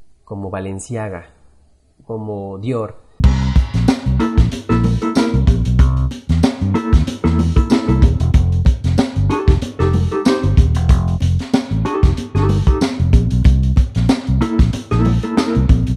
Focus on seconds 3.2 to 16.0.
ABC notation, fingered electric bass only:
X:1
M:4/4
L:1/16
Q:"Swing 16ths" 1/4=94
K:Cmix
V:1 name="Fingered electric bass" clef=bass
C,,2 z B,,, z C,, z B,,, z B,,,2 z2 C,, B,,, =B,,, | C,,2 z E,, z G,, z _E,, z =E,,2 z2 C,, _E,,, =E,,, | F,,,2 z F,,, z G,,, z F,,, z F,,,2 z2 G,,, _E,,, =E,,, | F,,,2 F,,, z2 A,,, z F,,, z G,,,2 z2 F,,, B,,, =B,,, |
C,,2 z B,,, z C,, z B,,, z B,,,2 z2 C,, B,,, =B,,, |]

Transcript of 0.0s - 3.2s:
como Balenciaga, como Dior,